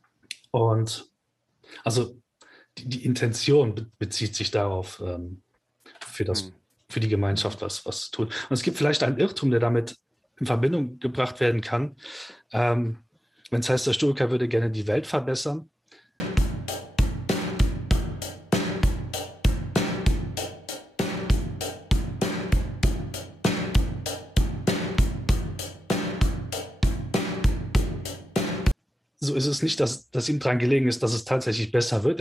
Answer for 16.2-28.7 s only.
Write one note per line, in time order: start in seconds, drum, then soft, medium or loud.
16.37 kick medium
16.37 closed hi-hat medium
16.68 closed hi-hat medium
16.98 kick medium
16.98 closed hi-hat medium
17.29 snare medium
17.29 closed hi-hat medium
17.59 kick medium
17.59 closed hi-hat soft
17.91 kick loud
17.91 closed hi-hat medium
18.22 closed hi-hat medium
18.52 snare loud
18.52 closed hi-hat medium
18.83 kick medium
18.83 closed hi-hat medium
19.13 closed hi-hat medium
19.44 kick medium
19.44 closed hi-hat medium
19.75 snare medium
19.75 closed hi-hat medium
20.06 kick medium
20.06 closed hi-hat medium
20.37 closed hi-hat medium
20.68 closed hi-hat medium
20.99 snare loud
20.99 closed hi-hat medium
21.30 kick medium
21.30 closed hi-hat medium
21.61 closed hi-hat medium
21.91 kick medium
21.91 closed hi-hat medium
22.21 snare medium
22.21 closed hi-hat medium
22.52 kick medium
22.52 closed hi-hat medium
22.83 kick medium
22.83 closed hi-hat medium
23.14 closed hi-hat medium
23.44 snare medium
23.44 closed hi-hat medium
23.74 kick medium
23.74 closed hi-hat medium
24.06 closed hi-hat medium
24.36 kick medium
24.36 closed hi-hat medium
24.67 snare medium
24.67 closed hi-hat medium
24.98 kick medium
24.98 closed hi-hat medium
25.29 kick loud
25.29 closed hi-hat medium
25.59 closed hi-hat medium
25.90 snare medium
25.90 closed hi-hat medium
26.21 kick medium
26.21 closed hi-hat medium
26.52 closed hi-hat medium
26.83 kick medium
26.83 closed hi-hat medium
27.14 snare medium
27.14 closed hi-hat medium
27.44 kick medium
27.44 closed hi-hat soft
27.75 kick medium
27.75 closed hi-hat medium
28.05 closed hi-hat medium
28.36 snare medium
28.36 closed hi-hat medium
28.66 kick medium
28.66 closed hi-hat medium